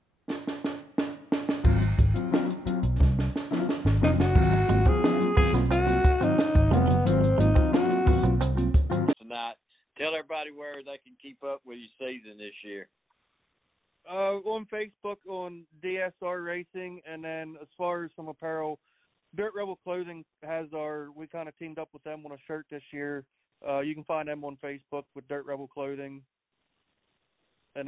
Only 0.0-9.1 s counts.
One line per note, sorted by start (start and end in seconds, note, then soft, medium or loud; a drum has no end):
0.30 snare soft
0.47 snare soft
0.64 snare medium
0.98 snare medium
1.32 snare medium
1.49 snare medium
1.64 1.92 G#1 medium
1.64 1.83 F#3 medium
1.64 1.81 C4 medium
1.64 1.79 F4 medium
1.64 kick loud
1.64 crash medium
1.81 muted clean electric guitar stroke soft
1.81 closed hi-hat soft
1.97 2.12 G#1 medium
1.97 muted clean electric guitar stroke soft
1.97 kick medium
1.97 closed hi-hat medium
2.14 2.30 F#3 medium
2.14 2.30 C4 medium
2.14 2.30 F4 medium
2.14 closed hi-hat soft
2.31 2.51 F#3 medium
2.31 2.48 C4 medium
2.31 2.48 F4 loud
2.31 snare loud
2.49 muted clean electric guitar stroke soft
2.49 closed hi-hat soft
2.65 2.81 F#3 medium
2.65 2.81 C4 medium
2.65 2.81 F4 medium
2.65 muted picked electric bass stroke soft
2.65 closed hi-hat medium
2.83 2.97 B1 medium
2.83 muted clean electric guitar stroke soft
2.83 closed hi-hat soft
3.00 3.28 C2 medium
3.00 muted clean electric guitar stroke soft
3.00 kick medium
3.00 snare soft
3.17 muted clean electric guitar stroke soft
3.17 snare soft
3.36 snare medium
3.51 3.67 F#3 medium
3.51 3.68 C4 medium
3.51 3.69 F4 medium
3.51 snare medium
3.69 muted clean electric guitar stroke soft
3.69 snare medium
3.85 3.99 G#1 medium
3.85 muted clean electric guitar stroke soft
3.85 snare medium
4.01 4.16 F1 medium
4.01 4.20 F#3 medium
4.01 4.18 C4 medium
4.01 4.11 D#4 medium
4.01 4.18 F4 medium
4.01 snare medium
4.18 4.32 F#1 medium
4.18 4.90 F#4 loud
4.18 muted clean electric guitar stroke soft
4.18 snare medium
4.35 4.63 G#1 loud
4.35 4.46 G#2 medium
4.35 4.46 D#3 medium
4.35 4.54 F#3 medium
4.35 4.53 C4 medium
4.35 4.52 F4 medium
4.35 kick loud
4.35 crash medium
4.52 4.59 C4 soft
4.52 4.59 F4 soft
4.52 muted clean electric guitar stroke soft
4.52 closed hi-hat soft
4.68 4.83 G#1 medium
4.68 4.79 F#3 medium
4.68 4.80 G#3 medium
4.68 4.79 A#3 medium
4.68 4.79 C4 medium
4.68 4.79 F4 medium
4.68 muted clean electric guitar stroke soft
4.68 closed hi-hat medium
4.85 5.02 F#3 medium
4.85 4.97 C4 medium
4.85 5.02 C4 medium
4.85 5.01 F4 medium
4.85 5.36 G#4 medium
4.85 kick medium
4.85 closed hi-hat medium
5.04 5.23 F#3 medium
5.04 5.21 C4 medium
5.04 5.20 F4 medium
5.04 muted clean electric guitar stroke soft
5.04 snare loud
5.20 5.30 F#3 medium
5.20 5.30 A#3 medium
5.20 5.30 C4 medium
5.20 5.30 F4 medium
5.20 muted clean electric guitar stroke soft
5.20 closed hi-hat medium
5.37 5.47 G#2 medium
5.37 5.47 D#3 medium
5.37 5.52 F#3 medium
5.37 5.47 B3 medium
5.37 5.52 C4 medium
5.37 5.53 F4 medium
5.37 5.52 G#4 loud
5.37 muted picked electric bass stroke soft
5.37 kick medium
5.37 open hi-hat medium
5.53 5.71 B1 medium
5.53 5.63 F#3 medium
5.53 5.63 A#3 medium
5.53 5.64 B3 medium
5.53 5.64 C4 medium
5.53 5.64 F4 medium
5.53 muted clean electric guitar stroke soft
5.53 snare soft
5.53 closed hi-hat medium
5.71 5.98 C2 medium
5.71 5.81 C4 medium
5.71 6.25 F#4 loud
5.71 muted clean electric guitar stroke soft
5.71 closed hi-hat loud
5.86 5.97 F#3 medium
5.86 5.97 A#3 medium
5.86 5.97 C4 medium
5.86 5.97 F4 medium
5.86 muted clean electric guitar stroke soft
5.86 closed hi-hat medium
6.05 kick medium
6.05 closed hi-hat medium
6.20 6.31 G#2 medium
6.20 6.31 D#3 medium
6.20 6.37 F#3 medium
6.20 6.31 C4 medium
6.20 6.38 C4 medium
6.20 6.75 D#4 medium
6.20 6.38 F4 medium
6.20 closed hi-hat soft
6.38 muted clean electric guitar stroke soft
6.38 snare loud
6.55 6.69 G#1 medium
6.55 muted clean electric guitar stroke soft
6.55 kick medium
6.55 closed hi-hat soft
6.71 6.85 F1 medium
6.71 6.82 F#3 loud
6.71 6.91 F#3 medium
6.71 6.82 G#3 medium
6.71 6.82 A#3 medium
6.71 7.08 B3 medium
6.71 6.82 C4 medium
6.71 6.89 C4 medium
6.71 6.82 F4 medium
6.71 6.88 F4 medium
6.71 closed hi-hat medium
6.88 7.02 F#1 medium
6.88 6.98 F#3 medium
6.88 muted clean electric guitar stroke soft
6.88 closed hi-hat medium
7.05 7.33 G#1 loud
7.05 7.15 G#2 medium
7.05 7.15 D#3 medium
7.05 7.24 F#3 medium
7.05 7.41 C4 medium
7.05 7.22 C4 medium
7.05 7.21 F4 medium
7.05 closed hi-hat medium
7.22 7.29 C4 soft
7.22 7.29 F4 soft
7.22 muted clean electric guitar stroke medium
7.22 closed hi-hat soft
7.38 7.53 G#1 medium
7.38 7.49 F#3 medium
7.38 7.49 G#3 medium
7.38 7.49 A#3 medium
7.38 7.49 C4 medium
7.38 7.72 D#4 medium
7.38 7.49 F4 medium
7.38 muted clean electric guitar stroke medium
7.38 closed hi-hat medium
7.55 7.70 F#3 soft
7.55 7.70 C4 medium
7.55 7.66 C4 medium
7.55 7.70 F4 medium
7.55 kick medium
7.55 closed hi-hat medium
7.71 7.91 F#3 medium
7.71 7.89 C4 medium
7.71 7.88 F4 loud
7.71 8.36 F#4 medium
7.71 muted clean electric guitar stroke soft
7.71 snare loud
7.89 8.00 F#3 medium
7.89 8.00 A#3 medium
7.89 8.00 C4 medium
7.89 8.00 F4 medium
7.89 muted clean electric guitar stroke medium
7.89 closed hi-hat medium
8.05 8.17 G#2 medium
8.05 8.17 D#3 medium
8.05 8.21 F#3 medium
8.05 8.17 B3 medium
8.05 8.21 C4 medium
8.05 8.20 F4 medium
8.05 muted picked electric bass stroke soft
8.05 kick medium
8.05 open hi-hat medium
8.22 8.41 B1 medium
8.22 8.34 F#3 medium
8.22 8.33 A#3 medium
8.22 8.34 B3 medium
8.22 8.34 C4 medium
8.22 8.34 F4 medium
8.22 muted clean electric guitar stroke soft
8.22 closed hi-hat medium
8.39 8.68 C2 loud
8.39 8.51 C4 medium
8.39 muted clean electric guitar stroke soft
8.39 closed hi-hat medium
8.55 8.67 F#3 medium
8.55 8.67 A#3 medium
8.55 8.67 C4 medium
8.55 8.68 F4 medium
8.55 muted clean electric guitar stroke medium
8.55 closed hi-hat medium
8.74 kick medium
8.74 closed hi-hat medium
8.90 9.01 G#2 medium
8.90 9.01 D#3 medium
8.90 9.05 F#3 medium
8.90 9.05 C4 medium
8.90 9.02 C4 medium
8.90 9.06 F4 medium
8.90 closed hi-hat medium
9.06 9.13 C4 soft
9.06 9.13 F4 soft
9.06 muted clean electric guitar stroke soft
9.06 snare loud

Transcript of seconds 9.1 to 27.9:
tonight. Tell everybody where they can keep up with your season this year. Uh, on Facebook on DSR Racing, and then as far as some apparel, Dirt Rebel Clothing has our. We kind of teamed up with them on a shirt this year. Uh, you can find them on Facebook with Dirt Rebel Clothing, and